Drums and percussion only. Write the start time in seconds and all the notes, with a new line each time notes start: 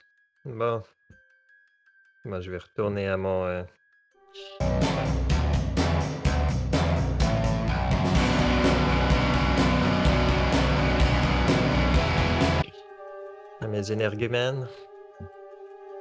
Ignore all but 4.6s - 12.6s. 4.81 snare, closed hi-hat
5.05 closed hi-hat
5.30 kick, closed hi-hat
5.53 kick, closed hi-hat
5.77 snare, closed hi-hat
6.01 closed hi-hat
6.25 kick, closed hi-hat
6.49 closed hi-hat
6.73 snare, closed hi-hat
6.96 closed hi-hat
7.20 kick, closed hi-hat
7.44 kick, closed hi-hat
7.68 kick
7.91 kick
8.04 snare
8.15 kick, crash
8.39 kick, crash
8.64 snare, crash
8.88 crash
9.10 kick, crash
9.34 kick, crash
9.57 snare, crash
9.82 crash
10.05 kick, crash
10.29 kick, crash
10.52 snare, crash
10.76 crash
11.00 kick, crash
11.23 kick, crash
11.48 snare, crash
11.71 crash
11.94 kick, crash
12.17 kick, crash
12.40 snare, crash